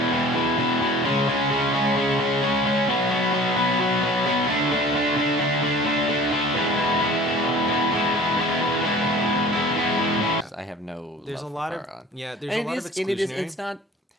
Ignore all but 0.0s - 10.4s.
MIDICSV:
0, 0, Header, 1, 2, 480
1, 0, Start_track
1, 0, Tempo, 458716
1, 1095, Time_signature, 4, 2, 24, 8
1, 10889, End_track
2, 0, Start_track
2, 0, Title_t, "Overdriven electric guitar"
2, 0, Program_c, 0, 29
2, 0, Note_on_c, 0, 40, 82
2, 0, Note_on_c, 0, 47, 85
2, 0, Note_on_c, 0, 52, 90
2, 113, Note_off_c, 0, 40, 0
2, 122, Note_off_c, 0, 47, 0
2, 125, Note_off_c, 0, 52, 0
2, 126, Note_on_c, 0, 40, 80
2, 135, Note_on_c, 0, 47, 90
2, 137, Note_on_c, 0, 52, 102
2, 351, Note_off_c, 0, 40, 0
2, 363, Note_off_c, 0, 47, 0
2, 364, Note_on_c, 0, 40, 76
2, 367, Note_off_c, 0, 52, 0
2, 375, Note_on_c, 0, 47, 86
2, 380, Note_on_c, 0, 52, 96
2, 593, Note_off_c, 0, 40, 0
2, 600, Note_off_c, 0, 47, 0
2, 606, Note_off_c, 0, 52, 0
2, 606, Note_on_c, 0, 40, 87
2, 613, Note_on_c, 0, 47, 86
2, 618, Note_on_c, 0, 52, 91
2, 833, Note_off_c, 0, 40, 0
2, 846, Note_on_c, 0, 40, 69
2, 847, Note_off_c, 0, 47, 0
2, 851, Note_off_c, 0, 52, 0
2, 860, Note_on_c, 0, 47, 87
2, 864, Note_on_c, 0, 52, 84
2, 1076, Note_off_c, 0, 40, 0
2, 1083, Note_off_c, 0, 47, 0
2, 1085, Note_off_c, 0, 52, 0
2, 1096, Note_on_c, 0, 49, 96
2, 1102, Note_on_c, 0, 56, 98
2, 1109, Note_on_c, 0, 61, 96
2, 1325, Note_off_c, 0, 49, 0
2, 1332, Note_off_c, 0, 56, 0
2, 1336, Note_off_c, 0, 61, 0
2, 1337, Note_on_c, 0, 49, 81
2, 1345, Note_on_c, 0, 56, 88
2, 1349, Note_on_c, 0, 61, 93
2, 1557, Note_off_c, 0, 49, 0
2, 1567, Note_off_c, 0, 56, 0
2, 1569, Note_on_c, 0, 49, 95
2, 1571, Note_off_c, 0, 61, 0
2, 1579, Note_on_c, 0, 56, 86
2, 1583, Note_on_c, 0, 61, 90
2, 1801, Note_off_c, 0, 49, 0
2, 1807, Note_off_c, 0, 56, 0
2, 1813, Note_on_c, 0, 49, 96
2, 1815, Note_off_c, 0, 61, 0
2, 1819, Note_on_c, 0, 56, 86
2, 1827, Note_on_c, 0, 61, 89
2, 2037, Note_off_c, 0, 49, 0
2, 2044, Note_off_c, 0, 56, 0
2, 2049, Note_on_c, 0, 49, 92
2, 2052, Note_off_c, 0, 61, 0
2, 2057, Note_on_c, 0, 56, 94
2, 2065, Note_on_c, 0, 61, 84
2, 2278, Note_off_c, 0, 49, 0
2, 2281, Note_off_c, 0, 56, 0
2, 2288, Note_off_c, 0, 61, 0
2, 2291, Note_on_c, 0, 49, 93
2, 2294, Note_on_c, 0, 56, 93
2, 2301, Note_on_c, 0, 61, 100
2, 2524, Note_off_c, 0, 49, 0
2, 2530, Note_off_c, 0, 56, 0
2, 2536, Note_on_c, 0, 49, 79
2, 2538, Note_off_c, 0, 61, 0
2, 2543, Note_on_c, 0, 56, 89
2, 2550, Note_on_c, 0, 61, 94
2, 2763, Note_off_c, 0, 49, 0
2, 2776, Note_on_c, 0, 49, 70
2, 2777, Note_off_c, 0, 56, 0
2, 2777, Note_off_c, 0, 61, 0
2, 2789, Note_on_c, 0, 61, 81
2, 2790, Note_on_c, 0, 56, 74
2, 3000, Note_off_c, 0, 49, 0
2, 3007, Note_off_c, 0, 56, 0
2, 3007, Note_off_c, 0, 61, 0
2, 3019, Note_on_c, 0, 47, 101
2, 3024, Note_on_c, 0, 54, 99
2, 3037, Note_on_c, 0, 59, 98
2, 3235, Note_off_c, 0, 47, 0
2, 3247, Note_off_c, 0, 59, 0
2, 3248, Note_on_c, 0, 47, 90
2, 3254, Note_off_c, 0, 54, 0
2, 3258, Note_on_c, 0, 54, 87
2, 3259, Note_on_c, 0, 59, 92
2, 3466, Note_off_c, 0, 47, 0
2, 3479, Note_on_c, 0, 47, 82
2, 3485, Note_off_c, 0, 59, 0
2, 3488, Note_off_c, 0, 54, 0
2, 3493, Note_on_c, 0, 54, 96
2, 3498, Note_on_c, 0, 59, 98
2, 3715, Note_off_c, 0, 47, 0
2, 3727, Note_off_c, 0, 54, 0
2, 3728, Note_off_c, 0, 59, 0
2, 3728, Note_on_c, 0, 47, 94
2, 3732, Note_on_c, 0, 54, 90
2, 3741, Note_on_c, 0, 59, 108
2, 3955, Note_off_c, 0, 47, 0
2, 3964, Note_off_c, 0, 54, 0
2, 3968, Note_on_c, 0, 47, 94
2, 3969, Note_off_c, 0, 59, 0
2, 3977, Note_on_c, 0, 54, 90
2, 3982, Note_on_c, 0, 59, 94
2, 4193, Note_off_c, 0, 47, 0
2, 4199, Note_off_c, 0, 54, 0
2, 4205, Note_on_c, 0, 47, 93
2, 4208, Note_off_c, 0, 59, 0
2, 4211, Note_on_c, 0, 54, 87
2, 4220, Note_on_c, 0, 59, 101
2, 4443, Note_off_c, 0, 47, 0
2, 4453, Note_off_c, 0, 54, 0
2, 4455, Note_on_c, 0, 47, 89
2, 4456, Note_off_c, 0, 59, 0
2, 4465, Note_on_c, 0, 54, 98
2, 4469, Note_on_c, 0, 59, 87
2, 4680, Note_off_c, 0, 47, 0
2, 4685, Note_off_c, 0, 54, 0
2, 4687, Note_off_c, 0, 59, 0
2, 4687, Note_on_c, 0, 50, 82
2, 4695, Note_on_c, 0, 57, 80
2, 4706, Note_on_c, 0, 62, 100
2, 4914, Note_off_c, 0, 50, 0
2, 4925, Note_off_c, 0, 57, 0
2, 4927, Note_on_c, 0, 50, 102
2, 4933, Note_off_c, 0, 62, 0
2, 4938, Note_on_c, 0, 57, 107
2, 4946, Note_on_c, 0, 62, 109
2, 5161, Note_off_c, 0, 50, 0
2, 5174, Note_on_c, 0, 50, 94
2, 5176, Note_off_c, 0, 57, 0
2, 5178, Note_off_c, 0, 62, 0
2, 5189, Note_on_c, 0, 57, 79
2, 5191, Note_on_c, 0, 62, 95
2, 5396, Note_off_c, 0, 50, 0
2, 5407, Note_off_c, 0, 57, 0
2, 5409, Note_on_c, 0, 50, 84
2, 5414, Note_off_c, 0, 62, 0
2, 5419, Note_on_c, 0, 57, 90
2, 5427, Note_on_c, 0, 62, 94
2, 5633, Note_off_c, 0, 50, 0
2, 5645, Note_off_c, 0, 57, 0
2, 5646, Note_on_c, 0, 50, 97
2, 5653, Note_off_c, 0, 62, 0
2, 5658, Note_on_c, 0, 57, 91
2, 5666, Note_on_c, 0, 62, 108
2, 5878, Note_off_c, 0, 50, 0
2, 5883, Note_off_c, 0, 57, 0
2, 5888, Note_off_c, 0, 62, 0
2, 5890, Note_on_c, 0, 50, 86
2, 5895, Note_on_c, 0, 57, 80
2, 5901, Note_on_c, 0, 62, 101
2, 6115, Note_off_c, 0, 50, 0
2, 6126, Note_off_c, 0, 57, 0
2, 6128, Note_on_c, 0, 50, 87
2, 6132, Note_off_c, 0, 62, 0
2, 6138, Note_on_c, 0, 57, 93
2, 6145, Note_on_c, 0, 62, 90
2, 6356, Note_off_c, 0, 50, 0
2, 6363, Note_off_c, 0, 57, 0
2, 6369, Note_on_c, 0, 50, 76
2, 6375, Note_off_c, 0, 62, 0
2, 6376, Note_on_c, 0, 57, 86
2, 6387, Note_on_c, 0, 62, 98
2, 6594, Note_off_c, 0, 50, 0
2, 6603, Note_off_c, 0, 57, 0
2, 6607, Note_on_c, 0, 50, 77
2, 6611, Note_off_c, 0, 62, 0
2, 6615, Note_on_c, 0, 57, 85
2, 6624, Note_on_c, 0, 62, 81
2, 6836, Note_off_c, 0, 50, 0
2, 6840, Note_off_c, 0, 57, 0
2, 6844, Note_off_c, 0, 62, 0
2, 6849, Note_on_c, 0, 52, 102
2, 6864, Note_on_c, 0, 56, 94
2, 6875, Note_on_c, 0, 59, 98
2, 6881, Note_on_c, 0, 64, 98
2, 7089, Note_off_c, 0, 64, 0
2, 7093, Note_on_c, 0, 64, 71
2, 7106, Note_off_c, 0, 59, 0
2, 7110, Note_on_c, 0, 59, 71
2, 7116, Note_off_c, 0, 56, 0
2, 7120, Note_on_c, 0, 56, 59
2, 7323, Note_off_c, 0, 52, 0
2, 7327, Note_on_c, 0, 52, 100
2, 7328, Note_off_c, 0, 56, 0
2, 7332, Note_on_c, 0, 56, 88
2, 7340, Note_off_c, 0, 59, 0
2, 7344, Note_on_c, 0, 59, 109
2, 7347, Note_off_c, 0, 64, 0
2, 7351, Note_on_c, 0, 64, 111
2, 8034, Note_off_c, 0, 64, 0
2, 8038, Note_on_c, 0, 64, 80
2, 8040, Note_off_c, 0, 59, 0
2, 8053, Note_on_c, 0, 59, 69
2, 8060, Note_off_c, 0, 56, 0
2, 8073, Note_on_c, 0, 56, 64
2, 8279, Note_off_c, 0, 52, 0
2, 8284, Note_on_c, 0, 52, 79
2, 8285, Note_off_c, 0, 56, 0
2, 8297, Note_off_c, 0, 59, 0
2, 8297, Note_on_c, 0, 56, 75
2, 8310, Note_off_c, 0, 64, 0
2, 8310, Note_on_c, 0, 59, 85
2, 8315, Note_on_c, 0, 64, 84
2, 8516, Note_off_c, 0, 64, 0
2, 8520, Note_on_c, 0, 64, 68
2, 8525, Note_off_c, 0, 59, 0
2, 8537, Note_on_c, 0, 59, 54
2, 8544, Note_off_c, 0, 56, 0
2, 8556, Note_on_c, 0, 56, 53
2, 8754, Note_off_c, 0, 52, 0
2, 8758, Note_on_c, 0, 52, 100
2, 8766, Note_off_c, 0, 56, 0
2, 8774, Note_off_c, 0, 59, 0
2, 8778, Note_on_c, 0, 56, 96
2, 8786, Note_on_c, 0, 59, 111
2, 8791, Note_off_c, 0, 64, 0
2, 8796, Note_on_c, 0, 64, 110
2, 9004, Note_off_c, 0, 64, 0
2, 9008, Note_on_c, 0, 64, 69
2, 9014, Note_off_c, 0, 59, 0
2, 9027, Note_on_c, 0, 59, 77
2, 9034, Note_off_c, 0, 56, 0
2, 9047, Note_on_c, 0, 56, 62
2, 9235, Note_off_c, 0, 52, 0
2, 9239, Note_on_c, 0, 52, 99
2, 9245, Note_off_c, 0, 56, 0
2, 9256, Note_off_c, 0, 59, 0
2, 9258, Note_on_c, 0, 56, 106
2, 9268, Note_on_c, 0, 59, 105
2, 9274, Note_off_c, 0, 64, 0
2, 9278, Note_on_c, 0, 64, 111
2, 9961, Note_off_c, 0, 64, 0
2, 9966, Note_on_c, 0, 64, 81
2, 9977, Note_off_c, 0, 59, 0
2, 9988, Note_off_c, 0, 56, 0
2, 9989, Note_on_c, 0, 59, 69
2, 10000, Note_on_c, 0, 56, 61
2, 10209, Note_off_c, 0, 52, 0
2, 10211, Note_off_c, 0, 56, 0
2, 10213, Note_on_c, 0, 52, 71
2, 10223, Note_on_c, 0, 56, 92
2, 10224, Note_off_c, 0, 59, 0
2, 10237, Note_on_c, 0, 59, 82
2, 10242, Note_off_c, 0, 64, 0
2, 10246, Note_on_c, 0, 64, 92
2, 10444, Note_off_c, 0, 64, 0
2, 10449, Note_on_c, 0, 64, 65
2, 10457, Note_off_c, 0, 59, 0
2, 10469, Note_off_c, 0, 56, 0
2, 10469, Note_on_c, 0, 59, 60
2, 10481, Note_on_c, 0, 56, 63
2, 10674, Note_on_c, 0, 45, 93
2, 10682, Note_off_c, 0, 52, 0
2, 10686, Note_off_c, 0, 59, 0
2, 10686, Note_on_c, 0, 52, 115
2, 10692, Note_off_c, 0, 56, 0
2, 10696, Note_on_c, 0, 57, 102
2, 10702, Note_on_c, 0, 61, 117
2, 10705, Note_off_c, 0, 64, 0
2, 10709, Note_on_c, 0, 64, 114
2, 10889, Note_off_c, 0, 45, 0
2, 10889, Note_off_c, 0, 52, 0
2, 10889, Note_off_c, 0, 57, 0
2, 10889, Note_off_c, 0, 61, 0
2, 10889, Note_off_c, 0, 64, 0
2, 10889, End_track
0, 0, End_of_file